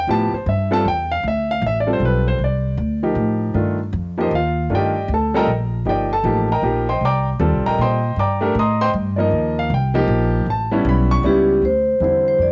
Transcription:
0.07 A2 F3 B3 E4 G4 A5
0.33 C5, muted upright bass stroke
0.46 G2 E5
0.71 G3 C4 F4 A4 A5
0.85 E2 G5
1.12 F5
1.23 D2
1.28 E5
1.51 F5
1.62 A1
1.67 E5
1.80 D5
1.87 G3 C4 F4 A4
1.93 C5
2.00 B1
2.05 B4
2.28 C5
2.38 C2
2.44 D5
2.77 D2
3.03 F3 D#4 G4 A#4
3.15 A2
3.54 G2 D#3 A3 D4 F4
3.93 F2
4.18 F3 A#3 D#4 G4 A#4 C5 D#5
4.31 D#2
4.35 F4 F5
4.70 G2 D#3 A3 D4 F4
4.75 G4 D5 D#5 G5
5.08 D2
5.14 A4 A5
5.34 G3 C4 F4 A4 A#4 D#5 G5 A#5
5.46 A#1
5.85 G1 F3 A#3 D#4 G4
5.89 G4 D5 D#5 G5
6.13 A4 A5
6.24 A1 F3 A#3 D#4 G4
6.52 A#4 D#5 G5 A#5
6.62 A#1 F3 A#3 D#4 G4
6.89 C5 D#5 G5 C6
7.01 C2
7.05 D5 G5 A#5 D6
7.39 D#2 G3 C4 F4 A4
7.53 C2
7.66 A#1 A#4 D#5 G5 A#5
7.78 A#2 G5 C6
7.82 C5 D#5
8.16 G2 D5 G5 A#5 D6
8.41 A3 D4 G4 A#4
8.55 A2
8.59 D#5 A#5 C6 D#6
8.81 C5 D#5 G5 C6
8.93 G2
9.16 F3 A#3 D#4 A#4 D5 D#5
9.31 D#2
9.59 F5
9.70 C2
9.74 G5
9.94 F3 A#3 D#4 G4
10.08 A#1
10.46 A1
10.50 A5
10.71 G3 B3 C#4 E4
10.85 B1
10.89 B5
11.11 C#6
11.23 C#2 G3 B3 C#4 E4 G4
11.62 D2 C5
12.00 E2 D3 G3 C4 E4
12.04 C5
12.28 C5
12.38 F2 D5

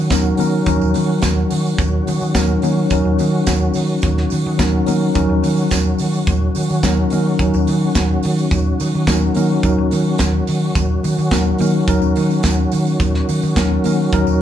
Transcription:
Already playing: D#3 F#3 C#4 D#4 F#4 A#4
0.10 D#2 F#3 C#4 D#4 A#4, kick, snare, closed hi-hat, tambourine, high conga
0.37 D#3 F#3 C#4 D#4 A#4, open hi-hat, tambourine, high conga
0.66 D#2 F3 C#4 D#4 A#4, kick, closed hi-hat, tambourine
0.73 F#3
0.81 D#2, tambourine
0.94 D#3, open hi-hat, tambourine, muted conga
1.22 D#2, kick, snare, closed hi-hat, tambourine, high conga
1.50 D#3, open hi-hat, tambourine
1.66 tambourine
1.78 D#2, kick, closed hi-hat, tambourine, muted conga
2.07 D#3, open hi-hat, tambourine, muted conga, low conga
2.21 D#3, tambourine
2.34 D#2 F#3 C#4 D#4 A#4, kick, snare, closed hi-hat, tambourine, high conga
2.62 D#3 F#3 C#4 D#4 C#5, open hi-hat, tambourine, high conga
2.90 D#2 F#3 C#4 D#4 A#4, kick, closed hi-hat, tambourine
3.05 D#2
3.19 D#3, open hi-hat, tambourine, muted conga
3.46 D#2, kick, snare, closed hi-hat, tambourine, high conga
3.74 D#3, open hi-hat, tambourine
4.02 D#2, kick, closed hi-hat, tambourine, muted conga
4.18 snare
4.30 D#3, open hi-hat, tambourine, muted conga, low conga
4.46 D#3
4.58 D#2 F#3 C#4 D#4 A#4, kick, snare, closed hi-hat, tambourine, high conga
4.86 D#3 F#3 C#4 D#4 A#4, open hi-hat, tambourine, high conga
5.14 D#2 F3 C#4 D#4 A#4, kick, closed hi-hat, tambourine
5.20 F#3
5.29 D#2
5.43 D#3, open hi-hat, tambourine, muted conga
5.57 tambourine
5.71 D#2, kick, snare, closed hi-hat, tambourine, high conga
5.98 D#3, open hi-hat, tambourine
6.14 tambourine
6.27 D#2, kick, closed hi-hat, tambourine, muted conga
6.55 D#3, open hi-hat, tambourine, low conga
6.69 D#3, tambourine
6.83 D#2 F#3 C#4 D#4 A#4, kick, snare, tambourine, high conga
7.10 D#3 F#3 C#4 D#4 A#4, open hi-hat, tambourine, high conga
7.39 D#2 F#3 C#4 D#4 F#4, kick, closed hi-hat, tambourine
7.54 D#2, tambourine
7.67 D#3, open hi-hat, tambourine, muted conga
7.95 D#2, kick, snare, tambourine, high conga
8.23 D#3, open hi-hat, tambourine
8.38 tambourine
8.51 D#2, kick, closed hi-hat, tambourine, muted conga
8.79 D#3, open hi-hat, tambourine, low conga
8.95 D#3
9.07 D#2 F#3 C#4 D#4 A#4, kick, snare, closed hi-hat, tambourine, high conga
9.34 D#3 F#3 C#4 D#4 A#4, open hi-hat, tambourine, high conga
9.63 D#2 F#3 C#4 D#4 A#4, kick, closed hi-hat, tambourine
9.78 D#2
9.91 D#3, open hi-hat, tambourine, muted conga
10.18 D#2, kick, snare, closed hi-hat, tambourine, high conga
10.47 D#3, open hi-hat, tambourine
10.75 D#2, kick, closed hi-hat, tambourine, muted conga
11.03 D#3, open hi-hat, tambourine, muted conga, low conga
11.18 D#3, tambourine
11.31 D#2 F#3 C#4 D#4 A#4, kick, snare, closed hi-hat, tambourine, high conga
11.58 D#3 F#3 C#4 D#4 A#4, open hi-hat, tambourine, high conga
11.87 D#2 F#3 C#4 D#4 A#4, kick, closed hi-hat, tambourine
12.02 D#2, tambourine
12.16 D#3, open hi-hat, tambourine, muted conga
12.30 tambourine
12.43 D#2, kick, snare, closed hi-hat, tambourine, high conga
12.72 D#3, open hi-hat, tambourine
12.87 tambourine
13.00 D#2, kick, closed hi-hat, tambourine, muted conga
13.14 snare
13.28 D#3, open hi-hat, tambourine, muted conga, low conga
13.42 D#3, tambourine
13.56 D#2 F#3 C#4 D#4 A#4, kick, snare, closed hi-hat, tambourine, high conga
13.84 D#3 F#3 C#4 D#4 A#4, open hi-hat, tambourine, high conga
14.12 D#2 F#3 C#4 D#4 A#4, kick, closed hi-hat, tambourine
14.27 D#2, tambourine

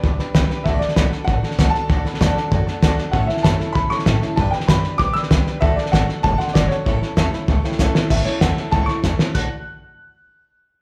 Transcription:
Already playing: D5
0.03 D2 G3 D4 G4 B4 D5 G5 B5, kick, snare
0.19 D4 G4 B4 D5 G5 B5, muted upright bass stroke, snare
0.34 C2 G3 D4 G4 B4 D5 G5 B5, kick, snare, hi-hat pedal
0.50 D4 G4 B4 D5 G5 B5, muted upright bass stroke, snare
0.64 D2 D3 A3 D4 F#4 A4 D5 E5 F#5 A5, kick, snare
0.79 A4 D5 F#5, muted upright bass stroke, snare
0.83 D4 F#4
0.88 snare
0.96 B1 D3 A3 D4 F#4 A4 D5 F#5 B5, kick, snare, hi-hat pedal
1.11 D4 F#4 A4 D5 F#5 A5, muted upright bass stroke, snare
1.24 A1 A3 D4 D5 F#5 A5, kick, snare
1.29 F#4 A4
1.43 D4 F#4 A4 D5 F#5 A5, muted upright bass stroke, snare
1.51 snare
1.58 C2 D3 A3 D4 F#4 A4 D5 F#5 A5, kick, snare, hi-hat pedal
1.70 A4 A5
1.74 D4 F#4 D5 F#5 A5, muted upright bass stroke, snare
1.89 D2 D3 A3 D4 F#4 A4 D5 F#5 A5, kick, snare
2.04 D4 F#4 A4 D5 F#5 B5, muted upright bass stroke, snare
2.14 snare
2.19 E2 D3 A3 D4 F#4 A4 D5 F#5 A5, kick, snare, hi-hat pedal
2.35 D4 F#4 A4 D5 F#5 A5, muted upright bass stroke, snare
2.51 F#2 A3 D4 F#4 A4 D5 F#5 A5, kick, snare
2.67 D4 F#4 A4 D5 F#5 A5, muted upright bass stroke, snare
2.82 D2 D3 A3 D4 F#4 A4 D5 F#5 A5, kick, snare, hi-hat pedal
2.98 D4 F#4 A4 D5 F#5 A5, muted upright bass stroke, snare
3.11 A2 E3 A3 C#4 E4 A4 C#5 E5 F#5 A5, kick, snare
3.27 A3 C#4 E4 A4 C#5 E5 A5, muted upright bass stroke, snare
3.37 snare
3.43 F#2 A2 E3 A3 C#4 E4 A4 C#5 E5 A5 B5, kick, snare, hi-hat pedal
3.59 A3 C#4 E4 A4 C#5 E5 A5, muted upright bass stroke, snare
3.73 G2 A3 C#4 C#5 E5 B5, kick, snare
3.77 E4 A4
3.90 A3 C#4 E4 A4 C#5 E5 A5 C#6, muted upright bass stroke, snare
3.99 snare
4.05 A2 E3 A3 C#4 E4 A4 C#5 E5 A5, kick, snare, hi-hat pedal
4.21 A3 C#4 E4 A4 C#5 E5 A5, muted upright bass stroke, snare
4.36 G2 G3 D4 G4 B4 D5 G5 A5 B5, kick, snare
4.51 G4 B4 D5 G5 B5, muted upright bass stroke, snare
4.56 D4
4.60 snare
4.68 F#2 G3 D4 G4 B4 D5 G5 B5, kick, snare, hi-hat pedal
4.84 D4 G4 B4 D5 G5 B5, muted upright bass stroke, snare
4.98 B1 G3 D4 G4 D5 G5 D6, kick, snare
5.02 B4
5.13 D4 G4 B4 D5 G5 B5 E6, muted upright bass stroke, snare
5.23 snare
5.30 C2 G3 D4 G4 B4 D5 G5 B5, kick, snare, hi-hat pedal
5.45 D4 G4 B4 D5 G5 B5, muted upright bass stroke, snare
5.61 D2 D3 A3 D4 F#4 A4 D5 E5 F#5 A5, kick, snare
5.76 D4 F#4 A4 D5, muted upright bass stroke, snare
5.86 snare
5.92 A1 D3 A3 D4 F#4 A4 D5 F#5 A5, kick, snare, hi-hat pedal
6.07 D4 F#4 A4 D5 A5, muted upright bass stroke, snare
6.23 F#1 A3 D4 F#4 A4 F#5 A5, kick, snare
6.38 D4 F#4 A4 D5 F#5 C6, muted upright bass stroke, snare
6.48 snare
6.53 G1 D3 A3 D4 F#4 A4 D5 F#5 A5, kick, snare, hi-hat pedal
6.68 F#4 A4 C#5 F#5 A5, muted upright bass stroke, snare
6.72 D4
6.86 A1 A2 E3 A3 C#4 E4 A4 C#5 E5 A5, kick, snare
7.01 A3 C#4 E4 A4 C#5 E5 A5, muted upright bass stroke, snare
7.16 E2 A2 E3 A3 C#4 E4 A4 C#5 E5 A5, kick, snare, hi-hat pedal
7.32 A3 C#4 E4 A4 C#5 E5 B5, muted upright bass stroke, snare
7.48 C#2 A3 C#4 E4 A4 C#5 E5 A5, kick, snare
7.63 A3 C#4 E4 A4 C#5 E5 G5, muted upright bass stroke, snare
7.72 snare
7.79 B1 A2 E3 A3 C#4 E4 A4 C#5 E5 A5, kick, snare, hi-hat pedal
7.94 A3 C#4 E4 A4 C#5 E5 A5, muted upright bass stroke, snare
8.10 A1 A2 E3 A3 C#4 E4 A4 C#5 E5 A5, kick, snare, crash
8.25 A3 C#4 E4 A4 C#5 E5, muted upright bass stroke, snare
8.41 E2 A3 C#4 E4 A4 C#5 E5 F#5 A5, kick, snare, hi-hat pedal
8.57 A3 C#4 E4 A4 C#5 E5 A5, muted upright bass stroke, snare
8.71 C#2 A2 E3 A3 C#4 E4 A4 C#5 E5 A5, kick, snare
8.86 C#4 E4 A4 C#5 E5 A5 C#6, muted upright bass stroke, snare
8.90 A3
9.04 E2 A3 C#4 E4 A4 C#5 E5 A5, kick, snare, hi-hat pedal
9.19 A3 C#4 E4 A4 C#5 E5 A5, muted upright bass stroke, snare
9.35 D2 D3 A3 D4 F#4 A4 D5 F#5 A5 F#6, kick, crash

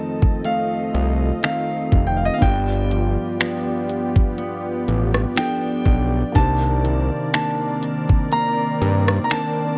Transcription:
Already playing: F2 D#3 A3 C4 D#4 F4 A4 D#5 A5
0.22 kick
0.45 A3 F5, closed hi-hat
0.94 C2, closed hi-hat
1.43 D#3 A3 C4 F5, finger snap, closed hi-hat
1.92 F1, kick
2.07 G5
2.17 F5
2.25 D#5
2.34 F5
2.38 G1 G2 B3 D4 F4 G4 D5 G5, kick, closed hi-hat
2.42 D4 G4 D5
2.91 F3, closed hi-hat
3.40 F3 B3 D4, finger snap, closed hi-hat
3.89 closed hi-hat
4.16 kick
4.38 B3, closed hi-hat
4.88 A1, closed hi-hat
5.14 cross-stick
5.35 F3 B3 D4 F4 G4 A4 G5, finger snap, closed hi-hat
5.86 B1, kick
6.32 C2 C3 D#3 A#3 C4 D4 D#4 A#4 A5, kick, closed hi-hat
6.38 G4 C5
6.85 D#3, closed hi-hat
7.34 D#3 A#3 D4 A5, finger snap, closed hi-hat
7.83 closed hi-hat
8.09 kick
8.32 A#3 A#5, closed hi-hat
8.81 G2, closed hi-hat
9.08 cross-stick
9.24 A#5
9.30 D#3 A#3 D4 A5, finger snap, closed hi-hat

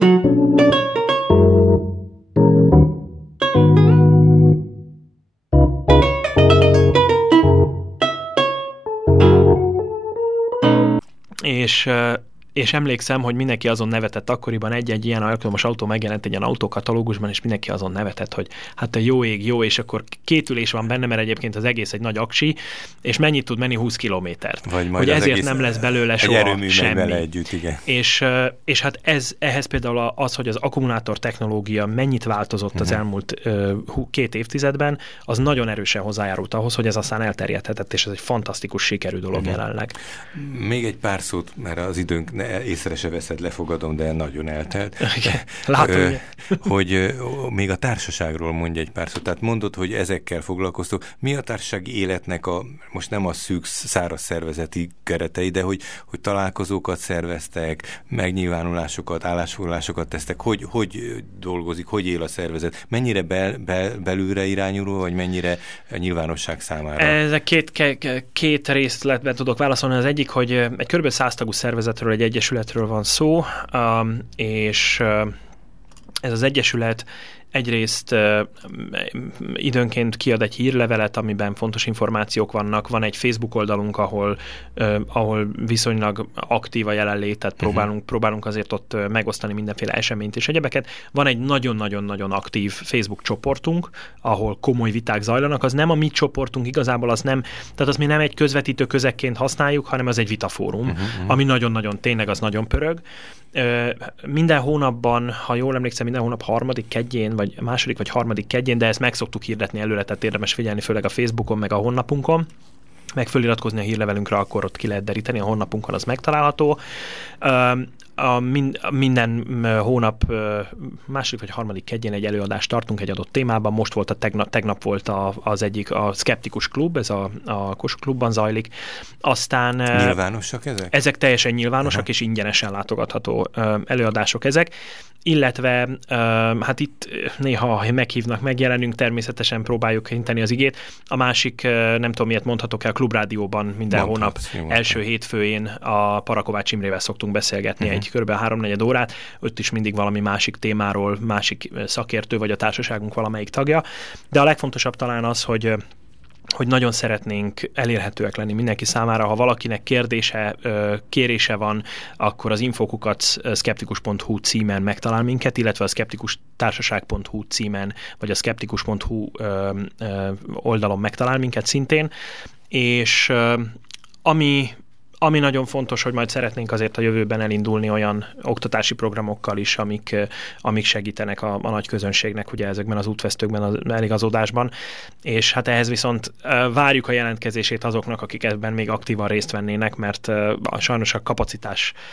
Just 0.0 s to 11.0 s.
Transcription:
0.01 F#3 F#4
0.24 B2 F#3 C#4 D4 A4
0.59 D5
0.72 C#5
0.96 A#4
1.09 C#5
1.30 F#2 F#3 G#3 E4 A#4
2.36 A#2 E3 G#3 C#4 A#4
2.71 D#2 D#3 G3 C#4 F#4 B4
3.42 C#5
3.54 G#2 D#3 B3 F#4 B4
3.77 G#4
3.91 B4
5.52 C#2 C#3 D#4 F4 B4
5.88 C#2 C#3 D#4 F4 G#4 B4
6.02 C#5
6.24 D5
6.36 F#2 C#3 E4 G#4 A#4 D#5
6.50 E5
6.62 D#5
6.74 C#5
6.95 B4
7.09 A#4
7.32 E4
7.43 F#2 C#3 E4 G#4 A#4
8.02 E5
8.37 C#5
8.86 A4
9.07 F#2 C#3 E4 G#4 A#4
9.20 F#3 A#3 E4 F#4 G#4
9.45 F#4
9.56 F#4
9.79 A4
10.16 A#4
10.52 B4
10.62 B2 A3 C#4 D#4

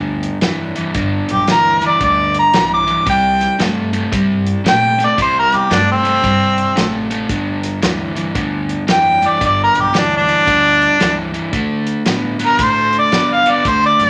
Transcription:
Already playing: D2 G2 D3
0.23 closed hi-hat
0.41 F2 G2 E3, snare, closed hi-hat
0.75 G2 E3, closed hi-hat
0.94 G1 G2 D3, kick, closed hi-hat
1.29 B1 G4, closed hi-hat
1.47 D2 G2 E3, snare, closed hi-hat
1.51 A#4
1.82 G2 E3, closed hi-hat
1.86 D5
2.01 D2 G2 D3 D5, kick, closed hi-hat
2.34 closed hi-hat
2.39 A#5
2.53 B1 G2 E3, snare, closed hi-hat
2.74 D6
2.87 G2 E3, closed hi-hat
3.06 C2 C3 G3, kick, closed hi-hat
3.10 G5
3.41 snare, closed hi-hat
3.59 G2 C3 A3, snare, closed hi-hat
3.93 C3 A3, closed hi-hat
4.12 G2 C3 G3, kick, closed hi-hat
4.47 closed hi-hat
4.64 A#2 C3 A3, snare, closed hi-hat
4.69 G5
4.98 C3 A3, snare, closed hi-hat
5.04 D5
5.18 C2 C3 G3, kick, closed hi-hat
5.22 C5
5.39 A#4
5.52 E2, snare, closed hi-hat
5.56 G4
5.70 G2 C3 A3 D4, snare, closed hi-hat
5.92 C4
6.03 C3 A3, closed hi-hat
6.23 G2 C3 G3, kick, closed hi-hat
6.58 closed hi-hat
6.76 A1 C3 A3, snare, closed hi-hat
7.10 C3 A3, closed hi-hat
7.29 G1 G2 D3, kick, closed hi-hat
7.63 snare, closed hi-hat
7.82 D2 G2 E3, snare, closed hi-hat
8.15 G2 E3, closed hi-hat
8.35 D2 G2 D3, kick, closed hi-hat
8.69 closed hi-hat
8.87 F2 G2 E3, snare, closed hi-hat
8.92 G5
9.22 G2 E3, closed hi-hat
9.28 D5
9.40 G1 G2 D3, kick, closed hi-hat
9.45 D5
9.63 A#4
9.75 B1, closed hi-hat
9.80 G4
9.93 D2 G2 E3, snare, closed hi-hat
9.99 D4
10.17 D4
10.27 G2 E3, closed hi-hat
10.46 D2 G2 D3, kick, closed hi-hat
10.82 closed hi-hat
11.00 C#2 G2 E3, snare, closed hi-hat
11.33 G2 E3, closed hi-hat
11.53 D2 D3 A3, kick, closed hi-hat
11.87 closed hi-hat
12.06 A2 D3 B3, snare, closed hi-hat
12.39 D3 B3, closed hi-hat
12.46 A#4
12.59 A2 D3 A3 C5, kick, closed hi-hat
12.93 closed hi-hat
12.98 D5
13.12 C3 D3 B3, snare, closed hi-hat
13.33 F5
13.46 D3 B3, closed hi-hat
13.50 D5
13.65 D2 D3 A3 C5, kick, closed hi-hat
13.86 D5
13.99 F#2, snare, closed hi-hat

